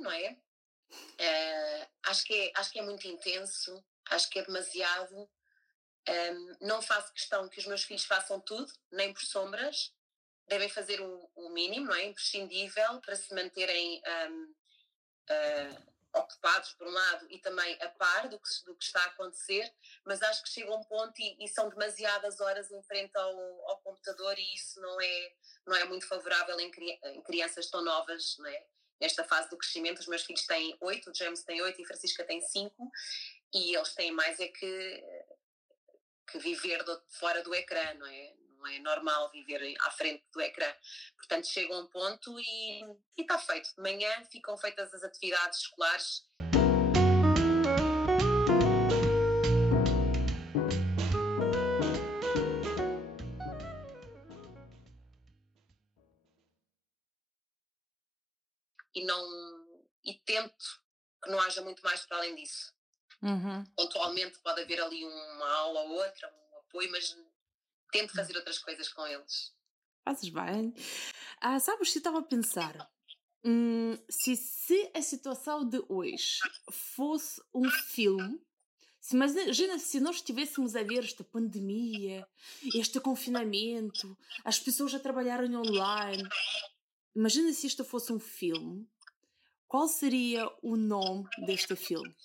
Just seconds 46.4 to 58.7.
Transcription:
46.40 46.52 E2 medium
46.53 46.93 C#2 medium
46.53 47.69 C#3 medium
46.53 47.70 F#3 soft
46.53 47.70 B3 medium
46.53 47.70 E4 medium
46.53 47.71 A#4 medium
46.53 ride medium
46.94 47.35 F#2 medium
46.94 47.21 F#4 medium
46.94 hi-hat pedal soft
46.94 ride medium
47.23 47.38 D#4 medium
47.36 47.76 E2 medium
47.36 47.67 E4 medium
47.36 hi-hat pedal medium
47.36 ride medium
47.64 47.82 C#4 medium
47.64 ride soft
47.77 48.18 C#2 medium
47.77 48.07 D#4 medium
47.77 ride medium
48.05 48.23 F#4 medium
48.05 kick soft
48.18 48.45 B1 medium
48.18 48.48 G#4 medium
48.18 hi-hat pedal soft
48.18 ride medium
48.47 49.00 C#3 medium
48.47 49.00 F#3 medium
48.47 49.00 B3 medium
48.47 49.01 E4 medium
48.47 48.66 F4 medium
48.47 49.01 A#4 medium
48.47 ride soft
48.60 49.01 A1 medium
48.60 ride medium
48.65 48.90 F#4 medium
48.89 49.83 A#4 medium
48.89 snare soft
49.02 49.43 G#1 medium
49.02 ride soft
49.43 49.84 A#1 medium
49.43 hi-hat pedal medium
49.43 ride medium
49.71 50.24 C#3 medium
49.71 50.24 F#3 medium
49.71 50.25 B3 medium
49.71 50.25 E4 medium
49.71 50.25 A#4 medium
49.71 kick soft
49.85 50.26 B1 medium
49.85 hi-hat pedal soft
49.85 ride medium
50.14 ride soft
50.27 50.68 E2 medium
50.27 ride medium
50.55 50.68 D#3 medium
50.55 50.68 G#3 soft
50.55 50.68 C#4 medium
50.55 50.68 F#4 medium
50.55 50.69 B4 medium
50.68 51.09 F#2 medium
50.68 hi-hat pedal medium
50.68 ride medium
50.97 snare medium
51.10 51.51 G#2 medium
51.10 51.38 G#4 medium
51.10 ride medium
51.37 51.91 F#3 medium
51.37 51.91 B3 soft
51.37 51.91 E4 soft
51.37 51.92 A#4 soft
51.37 51.56 A#4 medium
51.37 51.92 D#5 medium
51.52 51.93 E2 medium
51.52 51.84 B4 medium
51.52 ride medium
51.79 51.92 D#3 medium
51.79 51.92 G#3 medium
51.79 51.92 C#4 medium
51.79 51.98 D#4 medium
51.79 51.93 F#4 medium
51.79 51.93 B4 medium
51.79 snare soft
51.94 52.35 C#2 medium
51.94 52.24 G#4 medium
51.94 hi-hat pedal medium
51.94 ride medium
52.22 52.38 B4 medium
52.22 snare soft
52.22 ride soft
52.35 52.76 D#2 medium
52.35 52.60 D#3 medium
52.35 52.60 G#3 soft
52.35 52.61 C#4 medium
52.35 52.61 F#4 medium
52.35 52.64 A#4 medium
52.35 52.61 B4 medium
52.35 hi-hat pedal soft
52.35 ride medium
52.63 52.77 G#4 medium
52.63 snare soft
52.63 ride soft
52.76 53.18 C#2 medium
52.76 53.41 E3 medium
52.76 53.41 A#3 medium
52.76 53.41 D#4 medium
52.76 52.95 F#4 medium
52.76 53.42 G#4 medium
52.76 53.42 C#5 medium
52.76 ride medium
53.19 53.60 B1 medium
53.19 ride soft
53.40 53.54 F#5 medium
53.45 53.99 D#3 medium
53.45 53.99 G#3 medium
53.45 54.00 C#4 soft
53.45 54.00 F#4 soft
53.45 54.00 C#5 medium
53.52 53.65 D#5 medium
53.60 53.86 F#1 medium
53.60 53.74 E5 medium
53.60 hi-hat pedal soft
53.60 ride medium
53.72 53.85 D#5 medium
53.84 53.96 C#5 medium
53.89 muted upright bass stroke soft
53.89 ride soft
53.94 54.08 B4 medium
54.02 54.43 G#1 medium
54.02 ride medium
54.06 54.17 A#4 medium
54.16 54.26 C#4 soft
54.24 54.38 E4 medium
54.29 54.82 C#3 medium
54.29 54.83 F#3 medium
54.29 54.83 B3 medium
54.29 54.83 E4 medium
54.29 54.83 A#4 medium
54.29 snare soft
54.36 54.48 G#4 medium
54.43 54.85 A#1 medium
54.43 54.55 F#4 medium
54.43 hi-hat pedal soft
54.43 ride medium
54.55 54.65 C#4 medium
54.71 snare soft
54.71 ride soft
54.86 55.26 B1 medium
54.86 hi-hat pedal soft
54.86 ride medium
55.13 kick soft
55.13 ride soft
55.27 55.68 G#1 medium
55.27 ride soft
55.55 snare soft
55.69 56.10 G#2 medium
55.69 hi-hat pedal medium
55.69 ride medium
55.96 56.49 E3 medium
55.96 56.50 A#3 medium
55.96 56.50 D#4 medium
55.96 56.50 G#4 medium
55.96 56.50 C#5 medium
55.96 kick medium
56.11 56.52 E2 medium
56.24 snare soft
56.38 snare medium

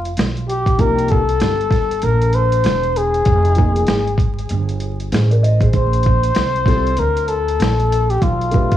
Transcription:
0.00 0.14 F1 medium
0.00 0.22 F4 medium
0.05 closed hi-hat medium
0.17 0.76 B1 medium
0.17 snare loud
0.17 closed hi-hat medium
0.37 closed hi-hat soft
0.49 0.81 G4 medium
0.49 closed hi-hat medium
0.66 kick medium
0.66 closed hi-hat soft
0.78 1.38 C2 medium
0.78 1.17 F3 medium
0.78 1.17 A#3 medium
0.78 1.18 D#4 medium
0.78 1.18 G4 medium
0.78 1.12 A#4 loud
0.78 kick medium
0.78 closed hi-hat medium
0.98 closed hi-hat soft
1.08 2.05 A4 loud
1.08 kick medium
1.08 closed hi-hat medium
1.29 closed hi-hat medium
1.40 2.00 G1 medium
1.40 snare loud
1.40 closed hi-hat medium
1.61 closed hi-hat soft
1.71 kick medium
1.71 snare soft
1.71 closed hi-hat medium
1.91 closed hi-hat medium
2.02 2.62 A#1 medium
2.02 2.37 A#4 medium
2.02 closed hi-hat medium
2.22 closed hi-hat soft
2.33 2.98 C5 medium
2.33 closed hi-hat medium
2.52 closed hi-hat medium
2.64 3.23 E1 medium
2.64 snare loud
2.64 closed hi-hat medium
2.83 closed hi-hat soft
2.96 4.20 G#4 medium
2.96 closed hi-hat medium
3.14 closed hi-hat soft
3.25 3.85 F1 medium
3.25 kick medium
3.25 closed hi-hat medium
3.45 closed hi-hat soft
3.55 3.95 F3 medium
3.55 3.96 A#3 medium
3.55 3.96 D#4 medium
3.55 3.96 G#4 medium
3.55 kick medium
3.55 closed hi-hat medium
3.76 closed hi-hat medium
3.87 4.47 G#1 medium
3.87 snare loud
3.87 closed hi-hat medium
4.08 closed hi-hat soft
4.18 kick loud
4.18 closed hi-hat medium
4.39 closed hi-hat soft
4.49 5.09 G1 medium
4.49 closed hi-hat medium
4.69 closed hi-hat medium
4.80 closed hi-hat medium
5.00 closed hi-hat medium
5.12 5.71 A1 loud
5.12 5.30 G#4 soft
5.12 5.30 C5 medium
5.12 snare loud
5.12 closed hi-hat medium
5.31 5.43 A#4 medium
5.31 5.42 D5 medium
5.31 closed hi-hat soft
5.43 5.60 C5 medium
5.43 5.61 D#5 medium
5.43 closed hi-hat medium
5.61 5.92 G#4 soft
5.61 5.91 C5 medium
5.61 kick medium
5.61 closed hi-hat soft
5.73 6.33 A#1 loud
5.73 7.01 C5 medium
5.73 kick medium
5.73 closed hi-hat medium
5.93 closed hi-hat soft
6.03 kick medium
6.03 closed hi-hat medium
6.23 closed hi-hat medium
6.35 6.95 C2 medium
6.35 snare loud
6.35 closed hi-hat medium
6.56 closed hi-hat soft
6.66 6.90 G3 medium
6.66 6.90 C4 medium
6.66 6.91 F4 medium
6.66 6.91 A4 medium
6.66 kick loud
6.66 snare soft
6.66 closed hi-hat medium
6.87 closed hi-hat soft
6.97 7.57 D2 medium
6.97 7.30 A#4 medium
6.97 closed hi-hat medium
7.17 closed hi-hat medium
7.28 8.12 A4 medium
7.28 closed hi-hat medium
7.48 closed hi-hat medium
7.60 8.18 A#1 medium
7.60 snare loud
7.60 closed hi-hat medium
7.80 closed hi-hat soft
7.92 closed hi-hat medium
8.10 8.24 G4 medium
8.10 closed hi-hat soft
8.22 8.77 B1 medium
8.22 8.77 F4 medium
8.22 kick medium
8.22 closed hi-hat medium
8.41 closed hi-hat soft
8.51 8.77 A3 medium
8.51 8.77 D4 medium
8.51 8.77 G4 medium
8.51 8.77 B4 medium
8.51 kick medium
8.51 closed hi-hat medium
8.71 kick loud
8.71 closed hi-hat medium

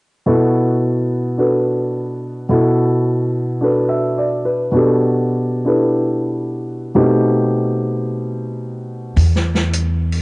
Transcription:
0.26 2.47 B2 soft
0.26 2.48 B3 soft
0.26 2.49 E4 soft
0.26 1.37 F#4 soft
0.26 1.37 A4 medium
1.38 2.49 D4 soft
1.38 2.49 F#4 soft
1.38 2.49 A4 soft
1.38 2.50 B4 soft
2.49 4.70 B2 medium
2.49 4.71 B3 soft
2.49 4.72 E4 soft
2.49 3.60 F#4 soft
2.49 3.61 A4 medium
3.61 4.72 D4 soft
3.61 4.72 F#4 soft
3.61 4.73 A4 soft
3.61 4.44 B4 soft
3.89 4.27 E5 soft
4.18 4.61 D5 soft
4.45 4.83 B4 soft
4.71 6.93 B2 soft
4.71 6.95 B3 soft
4.71 5.63 D4 soft
4.71 6.96 F#4 soft
4.71 5.65 G4 soft
4.76 5.65 A4 medium
5.65 6.95 D4 soft
5.65 6.95 E4 soft
5.65 6.94 G4 soft
5.65 6.96 A4 soft
5.65 6.96 B4 soft
6.95 9.18 B2 medium
6.95 9.18 A3 soft
6.95 9.18 C4 soft
6.95 9.18 D#4 soft
6.95 9.18 G4 medium
9.17 10.22 E2 medium
9.17 kick soft
9.17 open hi-hat soft
9.36 snare soft
9.55 snare soft
9.73 closed hi-hat medium
10.12 open hi-hat soft

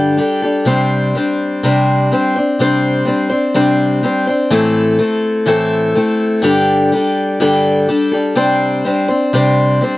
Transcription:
0.00 0.19 G2 medium
0.00 0.19 D3 medium
0.00 0.16 G3 medium
0.00 0.17 D4 medium
0.00 0.18 G4 medium
0.00 0.19 A4 loud
0.17 0.43 G3 medium
0.17 0.43 D4 medium
0.17 0.42 G4 medium
0.17 0.41 A4 medium
0.42 0.65 G3 soft
0.42 0.66 D4 soft
0.42 0.67 G4 soft
0.42 0.66 A4 soft
0.65 1.15 C3 medium
0.65 1.14 G3 medium
0.65 1.16 C4 medium
0.65 1.15 D4 medium
0.65 1.17 C5 medium
1.15 1.63 G3 medium
1.15 1.64 C4 medium
1.15 1.63 D4 medium
1.15 1.65 C5 medium
1.63 2.12 C3 medium
1.63 2.10 G3 medium
1.63 2.12 C4 medium
1.63 2.12 D4 medium
1.63 2.14 C5 medium
2.11 2.36 G3 medium
2.11 2.36 C4 medium
2.11 2.37 D4 medium
2.11 2.35 C5 medium
2.36 2.59 C4 soft
2.36 2.59 D4 soft
2.36 2.60 C5 soft
2.59 3.08 C3 medium
2.59 3.04 G3 medium
2.59 3.06 C4 medium
2.59 3.06 D4 medium
2.59 3.08 C5 loud
3.05 3.31 G3 medium
3.05 3.31 C4 medium
3.05 3.30 D4 medium
3.05 3.28 C5 medium
3.30 3.54 C4 soft
3.30 3.54 D4 medium
3.30 3.55 C5 medium
3.54 4.03 C3 medium
3.54 4.02 G3 medium
3.54 4.03 C4 medium
3.54 4.03 D4 loud
3.54 4.04 C5 medium
4.03 4.28 G3 medium
4.03 4.28 C4 medium
4.03 4.27 D4 medium
4.03 4.26 C5 medium
4.27 4.51 C4 soft
4.27 4.52 D4 soft
4.27 4.52 C5 medium
4.50 4.99 A2 medium
4.50 4.99 E3 loud
4.50 4.98 A3 medium
4.50 4.98 C4 medium
4.50 4.99 E4 medium
4.50 5.01 A4 loud
4.99 5.47 A3 medium
4.99 5.46 C4 medium
4.99 5.46 E4 medium
4.99 5.48 A4 medium
5.46 5.95 A2 medium
5.46 5.95 E3 medium
5.46 5.94 A3 medium
5.46 5.95 C4 medium
5.46 5.96 E4 medium
5.46 5.96 A4 medium
5.95 6.43 A3 medium
5.95 6.43 C4 medium
5.95 6.44 E4 medium
5.95 6.43 A4 medium
6.42 6.91 G2 medium
6.42 6.92 D3 medium
6.42 6.92 G3 medium
6.42 6.93 D4 medium
6.42 6.94 G4 medium
6.42 6.92 A4 medium
6.92 7.40 G3 medium
6.92 7.41 D4 medium
6.92 7.42 G4 medium
6.92 7.41 A4 medium
7.40 7.88 G2 medium
7.40 7.88 D3 medium
7.40 7.88 G3 medium
7.40 7.88 D4 medium
7.40 7.90 G4 medium
7.40 7.89 A4 medium
7.88 8.13 G3 medium
7.88 8.12 D4 medium
7.88 8.12 G4 medium
7.88 8.10 A4 medium
8.12 8.34 G3 soft
8.12 8.35 D4 soft
8.12 8.36 G4 soft
8.12 8.36 A4 medium
8.35 8.84 C3 medium
8.35 8.84 G3 medium
8.35 8.86 C4 medium
8.35 8.85 D4 medium
8.35 8.87 C5 medium
8.85 9.09 G3 medium
8.85 9.10 C4 medium
8.85 9.09 D4 medium
8.85 9.07 C5 medium
9.08 9.33 C4 soft
9.08 9.33 D4 medium
9.08 9.33 C5 medium
9.33 9.81 C3 medium
9.33 9.80 G3 medium
9.33 9.82 C4 medium
9.33 9.82 D4 loud
9.33 9.83 C5 medium
9.81 9.98 G3 medium
9.81 9.98 C4 medium
9.81 9.98 D4 medium
9.81 9.98 C5 medium

